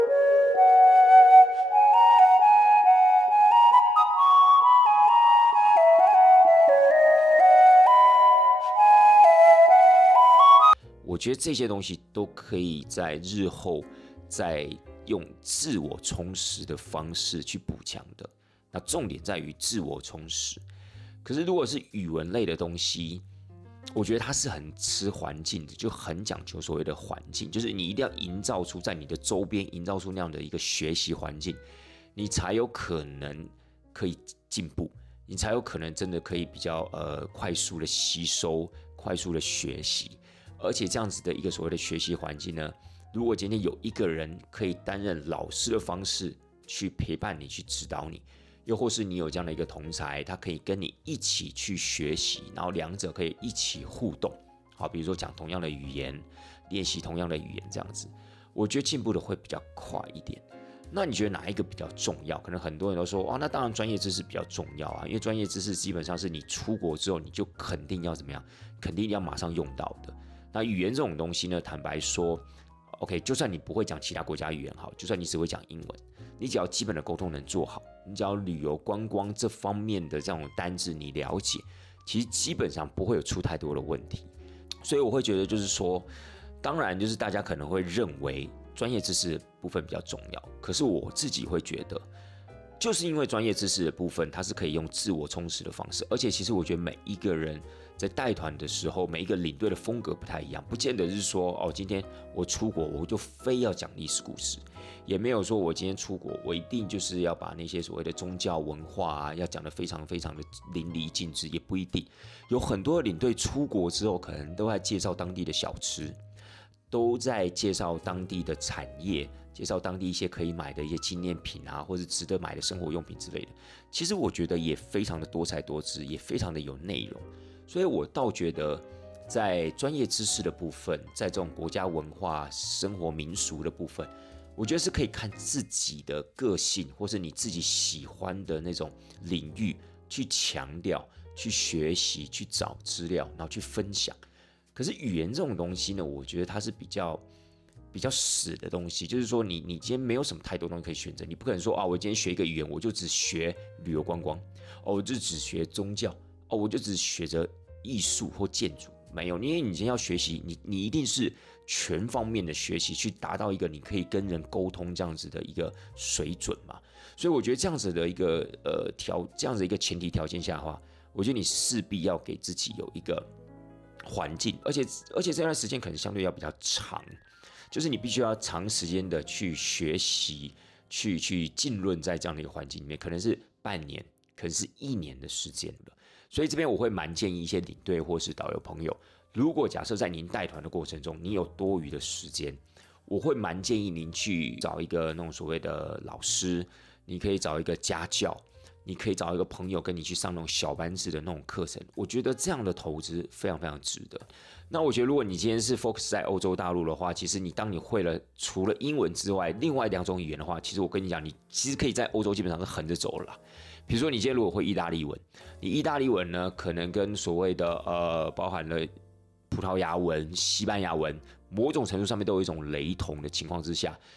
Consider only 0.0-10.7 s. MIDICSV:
0, 0, Header, 1, 2, 480
1, 0, Start_track
1, 0, Tempo, 930233
1, 1230, Tempo, 900901
1, 1231, Time_signature, 4, 2, 24, 8
1, 2670, Tempo, 918836
1, 5620, End_track
2, 0, Start_track
2, 0, Title_t, "Flute"
2, 0, Program_c, 0, 73
2, 42, Note_on_c, 0, 73, 59
2, 282, Note_off_c, 0, 73, 0
2, 291, Note_on_c, 0, 78, 60
2, 729, Note_off_c, 0, 78, 0
2, 887, Note_on_c, 0, 80, 59
2, 1000, Note_on_c, 0, 82, 69
2, 1007, Note_off_c, 0, 80, 0
2, 1130, Note_on_c, 0, 78, 62
2, 1138, Note_off_c, 0, 82, 0
2, 1237, Note_off_c, 0, 78, 0
2, 1240, Note_on_c, 0, 80, 66
2, 1475, Note_off_c, 0, 80, 0
2, 1477, Note_on_c, 0, 78, 59
2, 1711, Note_off_c, 0, 78, 0
2, 1715, Note_on_c, 0, 80, 62
2, 1833, Note_on_c, 0, 82, 64
2, 1841, Note_off_c, 0, 80, 0
2, 1941, Note_off_c, 0, 82, 0
2, 1944, Note_on_c, 0, 83, 65
2, 1976, Note_off_c, 0, 83, 0
2, 2070, Note_on_c, 0, 87, 60
2, 2102, Note_off_c, 0, 87, 0
2, 2184, Note_on_c, 0, 85, 57
2, 2420, Note_off_c, 0, 85, 0
2, 2427, Note_on_c, 0, 83, 67
2, 2551, Note_on_c, 0, 80, 57
2, 2559, Note_off_c, 0, 83, 0
2, 2669, Note_on_c, 0, 82, 64
2, 2677, Note_off_c, 0, 80, 0
2, 2902, Note_off_c, 0, 82, 0
2, 2905, Note_on_c, 0, 80, 68
2, 3027, Note_on_c, 0, 76, 60
2, 3035, Note_off_c, 0, 80, 0
2, 3145, Note_on_c, 0, 78, 62
2, 3153, Note_off_c, 0, 76, 0
2, 3186, Note_on_c, 0, 80, 54
2, 3194, Note_off_c, 0, 78, 0
2, 3221, Note_on_c, 0, 78, 63
2, 3229, Note_off_c, 0, 80, 0
2, 3385, Note_off_c, 0, 78, 0
2, 3388, Note_on_c, 0, 76, 63
2, 3507, Note_on_c, 0, 73, 63
2, 3515, Note_off_c, 0, 76, 0
2, 3622, Note_on_c, 0, 75, 67
2, 3630, Note_off_c, 0, 73, 0
2, 3879, Note_on_c, 0, 78, 78
2, 3887, Note_off_c, 0, 75, 0
2, 4123, Note_on_c, 0, 83, 74
2, 4131, Note_off_c, 0, 78, 0
2, 4457, Note_off_c, 0, 83, 0
2, 4593, Note_on_c, 0, 80, 72
2, 4842, Note_on_c, 0, 76, 76
2, 4850, Note_off_c, 0, 80, 0
2, 5075, Note_off_c, 0, 76, 0
2, 5078, Note_on_c, 0, 78, 71
2, 5317, Note_on_c, 0, 83, 74
2, 5325, Note_off_c, 0, 78, 0
2, 5443, Note_on_c, 0, 85, 76
2, 5451, Note_off_c, 0, 83, 0
2, 5552, Note_off_c, 0, 85, 0
2, 5555, Note_on_c, 0, 87, 82
2, 5620, Note_off_c, 0, 87, 0
2, 5620, End_track
0, 0, End_of_file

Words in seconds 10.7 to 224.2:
我觉得这些东西都可以在日后再用自我充实的方式去补强的。那重点在于自我充实。可是，如果是语文类的东西，我觉得它是很吃环境的，就很讲求所谓的环境，就是你一定要营造出在你的周边营造出那样的一个学习环境，你才有可能可以进步，你才有可能真的可以比较呃快速的吸收、快速的学习，而且这样子的一个所谓的学习环境呢，如果今天有一个人可以担任老师的方式去陪伴你、去指导你。又或是你有这样的一个同才，他可以跟你一起去学习，然后两者可以一起互动。好，比如说讲同样的语言，练习同样的语言，这样子，我觉得进步的会比较快一点。那你觉得哪一个比较重要？可能很多人都说，哇，那当然专业知识比较重要啊，因为专业知识基本上是你出国之后你就肯定要怎么样，肯定要马上用到的。那语言这种东西呢，坦白说。OK，就算你不会讲其他国家语言好，就算你只会讲英文，你只要基本的沟通能做好，你只要旅游观光这方面的这种单子你了解，其实基本上不会有出太多的问题。所以我会觉得就是说，当然就是大家可能会认为专业知识部分比较重要，可是我自己会觉得。就是因为专业知识的部分，它是可以用自我充实的方式，而且其实我觉得每一个人在带团的时候，每一个领队的风格不太一样，不见得是说哦，今天我出国我就非要讲历史故事，也没有说我今天出国我一定就是要把那些所谓的宗教文化啊要讲得非常非常的淋漓尽致，也不一定。有很多领队出国之后，可能都在介绍当地的小吃。都在介绍当地的产业，介绍当地一些可以买的一些纪念品啊，或者值得买的生活用品之类的。其实我觉得也非常的多才多姿，也非常的有内容。所以我倒觉得，在专业知识的部分，在这种国家文化、生活民俗的部分，我觉得是可以看自己的个性，或是你自己喜欢的那种领域去强调、去学习、去找资料，然后去分享。可是语言这种东西呢，我觉得它是比较比较死的东西，就是说你你今天没有什么太多东西可以选择，你不可能说啊，我今天学一个语言，我就只学旅游观光，哦，我就只学宗教，哦，我就只学着艺术或建筑，没有，因为你今天要学习，你你一定是全方面的学习，去达到一个你可以跟人沟通这样子的一个水准嘛。所以我觉得这样子的一个呃条，这样子一个前提条件下的话，我觉得你势必要给自己有一个。环境，而且而且这段时间可能相对要比较长，就是你必须要长时间的去学习，去去浸润在这样的一个环境里面，可能是半年，可能是一年的时间了。所以这边我会蛮建议一些领队或是导游朋友，如果假设在您带团的过程中，你有多余的时间，我会蛮建议您去找一个那种所谓的老师，你可以找一个家教。你可以找一个朋友跟你去上那种小班制的那种课程，我觉得这样的投资非常非常值得。那我觉得，如果你今天是 focus 在欧洲大陆的话，其实你当你会了除了英文之外，另外两种语言的话，其实我跟你讲，你其实可以在欧洲基本上是横着走了。比如说，你今天如果会意大利文，你意大利文呢，可能跟所谓的呃，包含了。葡萄牙文、西班牙文，某种程度上面都有一种雷同的情况之下，